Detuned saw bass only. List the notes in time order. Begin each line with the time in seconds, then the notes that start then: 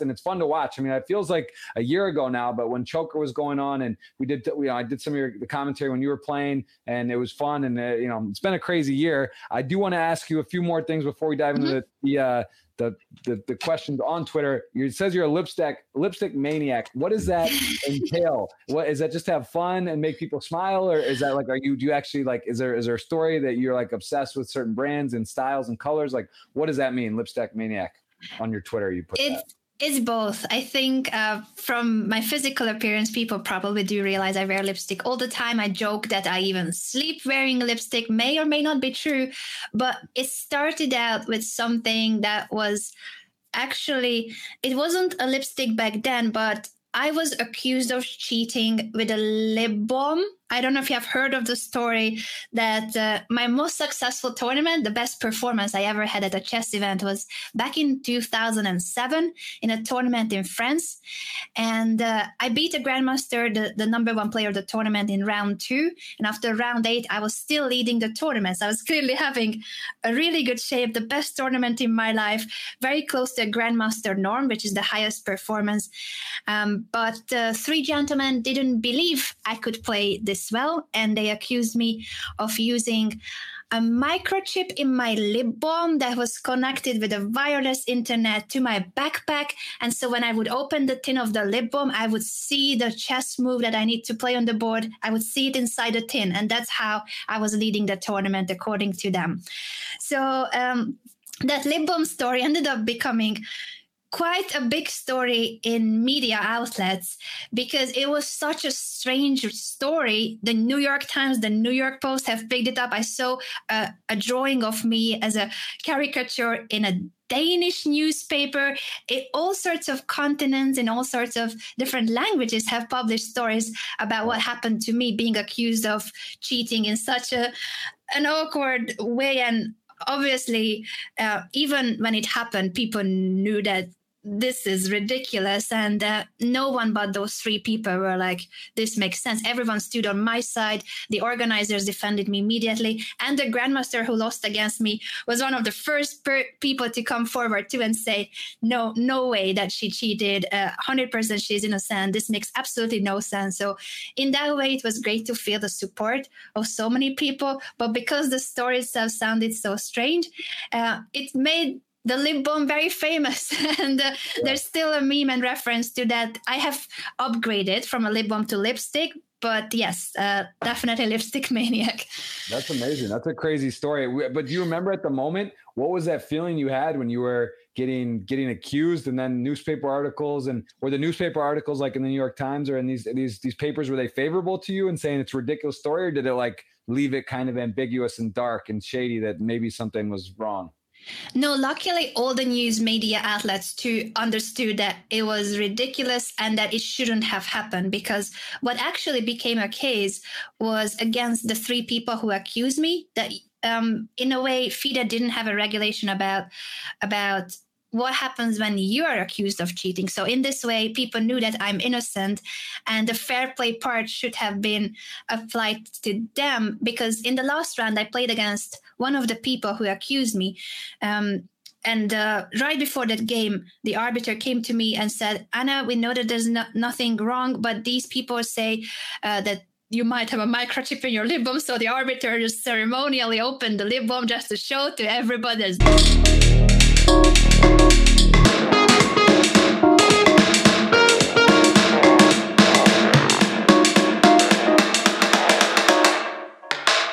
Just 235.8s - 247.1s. Already playing: D#1
238.45 D#1
238.61 G#1
238.89 F#1
239.28 G#1
239.99 D#1
240.93 F#1
241.21 F#1
241.92 F#1
242.58 F#1
242.86 D#1
243.02 G#1
243.30 F#1
243.69 G#1
244.40 D#1
245.34 F#1
245.61 F#1
246.05 C#2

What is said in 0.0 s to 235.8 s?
and it's fun to watch. I mean, it feels like a year ago now, but when Choker was going on, and we did, you know, I did some of your the commentary when you were playing, and it was fun, and uh, you know, it's been a crazy year. I do want to ask you a few more things before we dive into mm-hmm. the, the uh, the, the, the questions on Twitter. It says you're a lipstick lipstick maniac. What does that entail? What is that? Just have fun and make people smile, or is that like are you do you actually like is there is there a story that you're like obsessed with certain brands and styles and colors? Like what does that mean? Lipstick maniac on your Twitter. You put it's, that. It's both. I think uh, from my physical appearance, people probably do realize I wear lipstick all the time. I joke that I even sleep wearing lipstick, may or may not be true, but it started out with something that was actually, it wasn't a lipstick back then, but I was accused of cheating with a lip balm I don't know if you have heard of the story that uh, my most successful tournament, the best performance I ever had at a chess event was back in 2007 in a tournament in France. And uh, I beat a grandmaster, the, the number one player of the tournament in round two. And after round eight, I was still leading the tournament. So I was clearly having a really good shape, the best tournament in my life, very close to a grandmaster norm, which is the highest performance. Um, but uh, three gentlemen didn't believe I could play this as well. And they accused me of using a microchip in my lip balm that was connected with a wireless internet to my backpack. And so when I would open the tin of the lip balm, I would see the chess move that I need to play on the board. I would see it inside the tin. And that's how I was leading the tournament according to them. So, um, that lip balm story ended up becoming quite a big story in media outlets because it was such a strange story. The New York Times, the New York Post have picked it up. I saw a, a drawing of me as a caricature in a Danish newspaper. It, all sorts of continents and all sorts of different languages have published stories about what happened to me being accused of cheating in such a an awkward way and obviously uh, even when it happened people knew that this is ridiculous. And uh, no one but those three people were like, this makes sense. Everyone stood on my side. The organizers defended me immediately. And the grandmaster who lost against me was one of the first per- people to come forward to and say, no, no way that she cheated. Uh, 100% she's innocent. This makes absolutely no sense. So in that way, it was great to feel the support of so many people. But because the story itself sounded so strange, uh, it made the lip balm very famous and uh, yeah. there's still a meme and reference to that. I have upgraded from a lip balm to lipstick but yes uh, definitely lipstick maniac. That's amazing. That's a crazy story. But do you remember at the moment what was that feeling you had when you were getting getting accused and then newspaper articles and were the newspaper articles like in the new york times or in these these these papers were they favorable to you and saying it's a ridiculous story or did it like leave it kind of ambiguous and dark and shady that maybe something was wrong no, luckily, all the news media outlets too understood that it was ridiculous and that it shouldn't have happened because what actually became a case was against the three people who accused me. That, um, in a way, FIDE didn't have a regulation about about what happens when you are accused of cheating. So in this way, people knew that I'm innocent and the fair play part should have been applied to them because in the last round, I played against one of the people who accused me. Um, and uh, right before that game, the arbiter came to me and said, Anna, we know that there's no- nothing wrong, but these people say uh, that you might have a microchip in your lip balm. So the arbiter just ceremonially opened the lip balm just to show to everybody there's